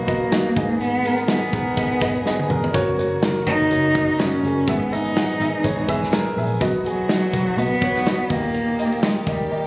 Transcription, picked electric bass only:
Already playing: B1
0.57 G#1
1.53 G#1
1.77 G#1
2.50 E1
2.74 F#1
3.47 F#1
3.71 F#1
4.43 F#1
4.67 G#1
5.40 G#1
5.64 G#1
6.37 A#1
6.61 B1
7.33 B1
7.57 B1
8.30 D#2
9.27 D#2

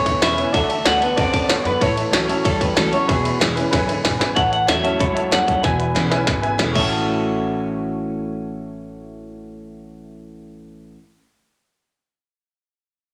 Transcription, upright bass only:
0.21 E2
0.54 D2
0.85 D2
1.18 F#2
1.49 D2
1.65 F#2
1.82 A1
2.12 C#2
2.45 D2
2.77 C#2
3.09 E1
3.41 E1
3.73 G#1
4.04 E1
4.20 G#1
4.37 A1
4.68 E2
5.00 C#2
5.32 D#2
5.64 E1
5.95 B1
6.28 G#1
6.60 E1
6.76 A1

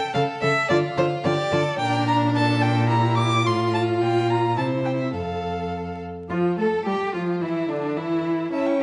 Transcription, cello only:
0.14 C#3
0.42 C#3
0.70 D3
0.97 D3
1.25 D3
1.52 D3
1.80 A#2
3.46 A2
4.02 A#2
4.58 C3
5.14 F2
6.30 F4
6.58 A4
6.86 G4
7.14 F4
7.42 E4
7.69 D4
7.97 E4
8.53 E4

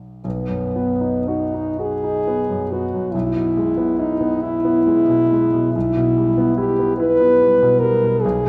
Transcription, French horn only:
0.26 B3
1.28 D#4
1.80 G#4
2.72 F#4
3.13 E4
3.99 D#4
4.42 E4
5.73 E4
6.58 G4
6.98 B4
7.80 A#4
8.22 G#4

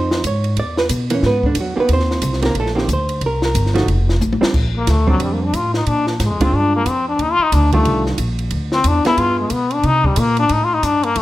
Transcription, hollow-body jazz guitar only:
Already playing: F3 C4 D#4 C5
0.27 C#5
0.60 D5
0.78 B4
1.11 E3 A#3 C#4
1.26 B3 B4
1.46 D3 D4
1.60 F#3 F#4
1.76 D#3 A#3 C4 G4
1.80 B3 B4
1.93 C4 C5
2.42 D#3 A#3 C4 G4 A#4
2.46 A#3
2.60 A3 A4
2.75 D#3 A#3 C4 G4
2.93 C5
3.26 A#4
3.45 A#4
3.74 F3 A3 D#4 F#4
4.41 G3 C4 D4
5.07 G3 C4 D4
6.41 G#3 D4 F4
7.73 D#3 G3 D4 F4
9.06 B3 F4 G#4

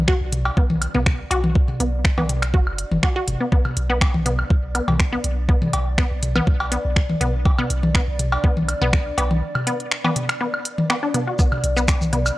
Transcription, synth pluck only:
0.08 F#4
0.57 B3
0.95 B3
1.31 F#4
1.80 B3
2.18 B3
2.54 F#4
3.03 F#4
3.16 F#4
3.41 B3
3.52 B3
3.90 B3
4.26 B3
4.75 B3
5.13 B3
5.49 B3
5.98 B3
6.36 B3
6.72 B3
7.21 B3
7.59 B3
7.95 B3
8.44 B3
8.81 B3
9.18 B3
9.67 B3
10.04 B3
10.41 B3
10.90 B3
11.03 D4
11.14 B3
11.27 F#4
11.39 B3
11.77 B3
12.13 B3

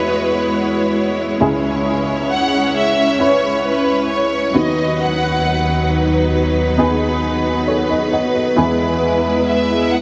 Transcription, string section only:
Already playing: G#3 B3 E4 C#5
1.41 C#4 C#5
4.55 D#2 F#3 B3 D#4 B4
8.57 G#3 E4

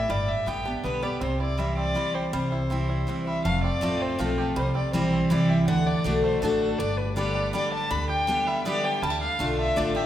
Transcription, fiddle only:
Already playing: E5
0.10 D5
0.29 E5
0.48 G5
0.84 B4
1.03 D5
1.22 C5
1.40 D5
1.59 E5
1.77 D5
2.14 C5
2.33 C5
3.26 E5
3.44 F5
3.63 D5
4.01 C5
4.20 A4
4.38 A4
4.57 C5
4.75 D5
4.94 C5
5.31 D5
5.49 E5
5.67 F#5
5.86 D5
6.23 C5
6.42 A4
6.60 A4
6.79 D5
6.97 B4
7.16 D5
7.54 D5
7.72 A5
7.91 B5
8.09 G5
8.47 E5
8.66 D5
8.84 G5
9.02 A5
9.21 F5
9.58 E5
9.77 D5
9.96 E5

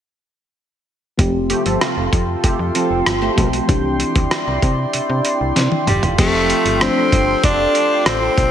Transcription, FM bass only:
1.19 F1
1.66 G1
1.97 F1
2.13 F2
2.44 F2
2.59 F2
2.90 F1
3.06 G1
3.38 B1
3.69 C2
4.16 D2
4.47 C2
4.62 C3
4.94 C3
5.10 C3
5.41 C2
5.56 C3
5.87 F1
6.03 E1
6.18 F1
6.65 G1
7.12 G1
7.44 F1
8.06 A1
8.38 B1

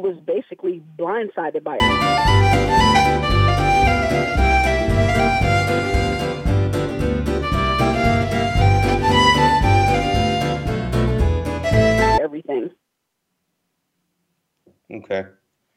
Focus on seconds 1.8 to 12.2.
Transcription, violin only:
1.90 D5
2.01 F5
2.17 A5
2.27 B5
2.42 G5
2.53 F5
2.70 A5
2.80 B5
2.94 G5
3.23 D5
3.33 D5
3.48 F5
3.61 G5
3.87 F5
4.02 E5
4.14 F5
4.40 G5
4.66 E5
4.93 E5
5.08 F5
5.19 G5
5.45 F5
5.70 F5
7.42 D5
7.55 D5
7.80 G5
7.97 F5
8.24 E5
8.35 F5
8.61 G5
8.88 G5
9.02 A5
9.14 B5
9.40 A5
9.65 G5
9.94 F5
11.64 E5
11.76 E5
12.01 A5

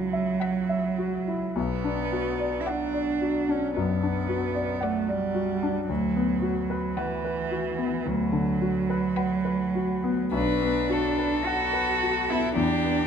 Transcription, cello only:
Already playing: F#3
1.56 B3
2.61 E4
2.68 D4
3.50 C#4
3.76 B3
4.83 A3
5.10 G3
5.88 F#3
6.97 E3
8.07 F#3
10.34 D4
11.45 F#4
12.30 E4
12.56 D4

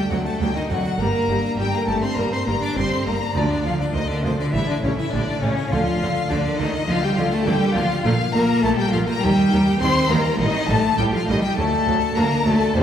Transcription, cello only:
0.11 F#3
0.25 A3
0.41 G3
0.55 D#3
0.70 F#3
1.00 A#3
1.59 G3
1.73 A#3
1.89 A3
2.03 C4
2.18 A#3
2.33 C4
2.47 A#3
2.62 D4
2.76 C4
3.06 A#3
3.35 D3
3.66 F3
3.79 D3
3.92 D#3
4.08 D3
4.22 C3
4.37 D3
4.53 E3
4.69 D3
4.82 C#3
4.98 E3
5.12 D3
5.42 C#3
5.72 F3
6.30 D3
6.59 D#3
6.86 F3
7.03 G3
7.16 F3
7.30 A3
7.45 G3
7.75 F3
8.05 F3
8.33 A#3
8.63 A3
8.78 G3
8.91 F3
9.06 A#3
9.20 G3
9.79 C4
10.09 A#3
10.38 D#3
10.69 A3
10.98 G3
11.13 F3
11.27 D#3
11.41 G3
11.57 A3
12.16 A#3
12.46 A3
12.76 C3

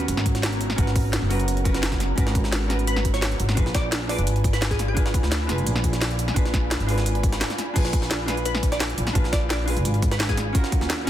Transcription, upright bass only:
0.08 G#1
0.78 G#1
1.22 F#1
2.18 G#1
3.40 G#1
3.57 A#1
4.19 F1
4.27 G#1
5.23 D2
5.49 F1
5.66 A#1
6.36 A#1
6.80 G#1
7.76 A#1
8.98 A#1
9.15 A#1
9.77 F1
9.85 G#1
10.81 D#2

